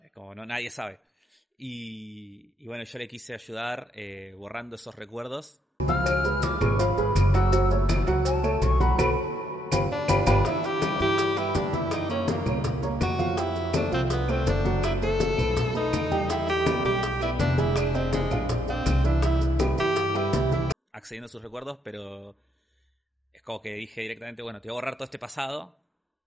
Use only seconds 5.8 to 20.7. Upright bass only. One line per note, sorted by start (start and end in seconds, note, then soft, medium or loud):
5.80 6.55 C#2 medium
6.61 6.95 G#1 loud
6.97 7.15 G#1 medium
7.15 8.01 F#1 loud
8.07 8.58 C#2 medium
8.62 8.96 B1 loud
8.98 9.12 B1 loud
9.72 9.85 G1 medium
10.08 10.22 G1 loud
10.27 10.40 G1 loud
11.00 11.51 G2 medium
11.54 12.40 F#2 medium
12.46 12.97 C#2 medium
13.00 13.86 F2 loud
13.92 14.43 C2 medium
14.46 15.32 F#1 medium
15.38 15.89 B1 medium
15.93 16.79 E2 medium
16.84 17.35 B1 medium
17.39 18.25 F1 loud
18.31 18.82 A#1 medium
18.86 19.72 C2 loud
19.78 20.29 G2 medium
20.33 20.72 C2 medium